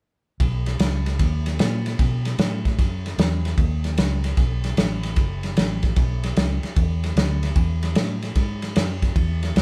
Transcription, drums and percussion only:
0.40 kick, ride
0.66 snare, ride
0.79 snare, ride
1.06 snare, ride
1.19 kick, snare, ride
1.46 snare, ride
1.59 snare, ride
1.86 snare, ride
1.99 kick, snare, ride
2.25 snare, ride
2.39 snare, ride
2.65 kick, snare, ride
2.79 kick, snare, ride
3.06 snare, ride
3.19 snare, ride
3.45 snare, ride
3.58 kick, ride
3.84 snare, ride
3.98 snare, ride
4.24 snare, ride
4.37 kick, snare, ride
4.64 snare, ride
4.77 snare, ride
5.03 snare, ride
5.16 kick, snare, ride
5.43 snare, ride
5.57 snare, ride
5.83 kick, snare, ride
5.96 kick, snare, ride
6.24 snare, ride
6.36 snare, ride
6.63 snare, ride
6.76 kick, ride
7.04 snare, ride
7.17 snare, ride
7.43 snare, ride
7.56 kick, ride
7.83 snare, ride
7.95 snare, ride
8.22 snare, ride
8.35 kick, snare, ride
8.62 snare, ride
8.76 snare, ride
9.02 kick, snare, ride
9.16 kick, ride
9.43 snare, ride
9.56 snare, ride

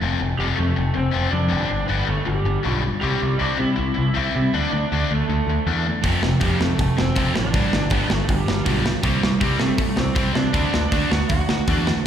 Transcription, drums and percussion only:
6.04 kick, open hi-hat
6.23 snare
6.41 kick, open hi-hat
6.61 snare
6.79 kick, open hi-hat
6.98 snare
7.16 kick, open hi-hat
7.36 snare
7.54 kick, open hi-hat
7.73 snare
7.90 kick, open hi-hat
8.10 snare
8.29 kick, open hi-hat
8.48 snare
8.66 kick, open hi-hat
8.86 snare
9.03 kick, open hi-hat
9.23 snare
9.41 kick, open hi-hat
9.60 snare
9.78 kick, open hi-hat
9.97 snare
10.16 kick, open hi-hat
10.35 snare
10.54 kick, open hi-hat
10.74 snare
10.92 kick, open hi-hat
11.12 snare
11.29 kick, open hi-hat
11.49 snare
11.67 kick, open hi-hat
11.87 snare

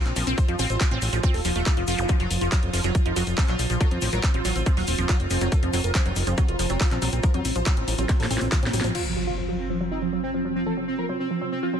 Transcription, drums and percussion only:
0.06 clap, closed hi-hat
0.16 open hi-hat, shaker
0.27 closed hi-hat, shaker
0.38 kick, closed hi-hat, shaker
0.48 closed hi-hat
0.59 open hi-hat, shaker
0.70 closed hi-hat, shaker
0.81 kick, clap, closed hi-hat, shaker
0.91 closed hi-hat
1.02 open hi-hat, shaker
1.13 closed hi-hat, shaker
1.23 kick, closed hi-hat, shaker
1.34 open hi-hat
1.45 open hi-hat, shaker
1.55 closed hi-hat, shaker
1.66 kick, clap, closed hi-hat, shaker
1.77 closed hi-hat
1.87 open hi-hat, shaker
1.98 closed hi-hat, shaker
2.08 kick, closed hi-hat, shaker
2.20 closed hi-hat
2.31 open hi-hat, shaker
2.41 closed hi-hat, shaker
2.52 kick, clap, closed hi-hat, shaker
2.63 closed hi-hat
2.73 open hi-hat, shaker
2.83 closed hi-hat, shaker
2.95 kick, closed hi-hat, shaker
3.06 closed hi-hat
3.16 open hi-hat, shaker
3.27 closed hi-hat, shaker
3.37 kick, clap, open hi-hat, shaker
3.48 clap, closed hi-hat
3.59 open hi-hat, shaker
3.70 closed hi-hat, shaker
3.81 kick, closed hi-hat, shaker
3.91 closed hi-hat
4.01 open hi-hat, shaker
4.12 closed hi-hat, shaker
4.23 kick, clap, closed hi-hat, shaker
4.34 closed hi-hat
4.45 open hi-hat, shaker
4.56 closed hi-hat, shaker
4.66 kick, closed hi-hat, shaker
4.77 open hi-hat
4.87 open hi-hat, shaker
4.98 closed hi-hat, shaker
5.09 kick, clap, closed hi-hat, shaker
5.20 closed hi-hat
5.30 open hi-hat, shaker
5.41 closed hi-hat, shaker
5.52 kick, closed hi-hat, shaker
5.63 closed hi-hat
5.73 open hi-hat, shaker
5.84 closed hi-hat, shaker
5.94 kick, clap, closed hi-hat, shaker
6.06 closed hi-hat
6.16 open hi-hat, shaker
6.27 closed hi-hat, shaker
6.37 kick, closed hi-hat, shaker
6.48 closed hi-hat
6.59 open hi-hat, shaker
6.69 closed hi-hat, shaker
6.81 kick, clap, open hi-hat, shaker
6.91 clap, closed hi-hat
7.02 open hi-hat, shaker
7.12 closed hi-hat, shaker
7.23 kick, closed hi-hat, shaker
7.34 closed hi-hat
7.45 open hi-hat, shaker
7.55 closed hi-hat, shaker
7.65 kick, clap, closed hi-hat, shaker
7.77 closed hi-hat
7.88 open hi-hat, shaker
7.98 closed hi-hat, shaker
8.09 kick, snare, closed hi-hat, shaker
8.20 snare, open hi-hat
8.31 open hi-hat, shaker
8.38 snare, closed hi-hat, shaker
8.52 kick, snare, clap, closed hi-hat, shaker
8.63 snare, closed hi-hat
8.73 open hi-hat, shaker
8.81 snare, closed hi-hat, shaker
8.95 crash

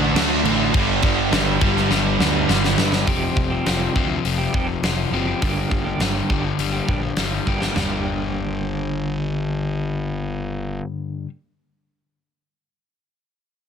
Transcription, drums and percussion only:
0.16 snare, crash
0.45 crash
0.74 kick, crash
1.02 kick, crash
1.33 snare, crash
1.61 kick, crash
1.77 snare
1.91 snare
2.20 snare
2.49 snare
2.64 snare
2.78 snare
2.92 snare
3.07 kick, open hi-hat
3.37 kick
3.66 snare, open hi-hat
3.96 kick
4.25 open hi-hat
4.54 kick
4.84 snare, open hi-hat
5.42 kick, open hi-hat
5.71 kick
6.00 snare, open hi-hat
6.30 kick
6.59 open hi-hat
6.89 kick
7.17 snare, open hi-hat
7.47 kick
7.62 snare
7.76 snare, floor tom

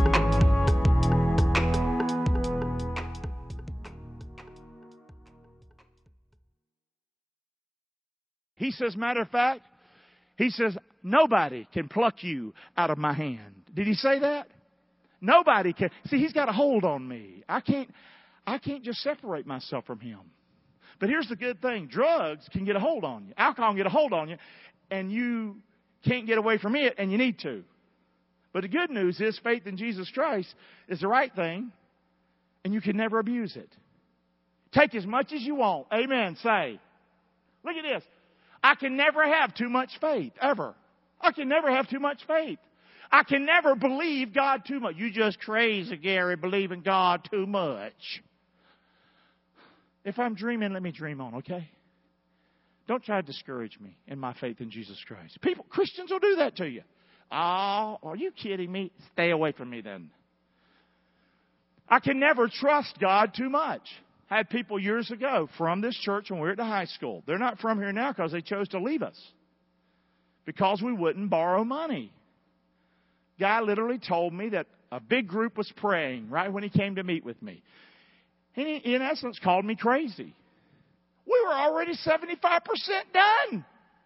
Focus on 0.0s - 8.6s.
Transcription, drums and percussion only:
0.06 cross-stick
0.14 clap
0.32 closed hi-hat
0.41 kick, cross-stick
0.68 kick, cross-stick, closed hi-hat
0.85 kick
1.03 closed hi-hat
1.12 cross-stick
1.38 kick, cross-stick, closed hi-hat
1.56 clap
1.74 cross-stick, closed hi-hat
2.00 cross-stick
2.09 closed hi-hat
2.26 kick
2.35 cross-stick
2.44 closed hi-hat
2.62 cross-stick
2.79 closed hi-hat
2.97 cross-stick, clap
3.15 closed hi-hat
3.24 kick, cross-stick
3.50 kick, closed hi-hat
3.59 cross-stick
3.68 kick
3.85 cross-stick, clap, closed hi-hat
4.21 kick, cross-stick, closed hi-hat
4.39 clap
4.47 cross-stick
4.56 closed hi-hat
4.83 cross-stick
4.91 closed hi-hat
5.09 kick, cross-stick
5.27 clap, closed hi-hat
5.44 cross-stick
5.62 kick, closed hi-hat
5.71 cross-stick
5.79 clap
5.97 closed hi-hat
6.06 kick, cross-stick
6.32 kick, cross-stick, closed hi-hat

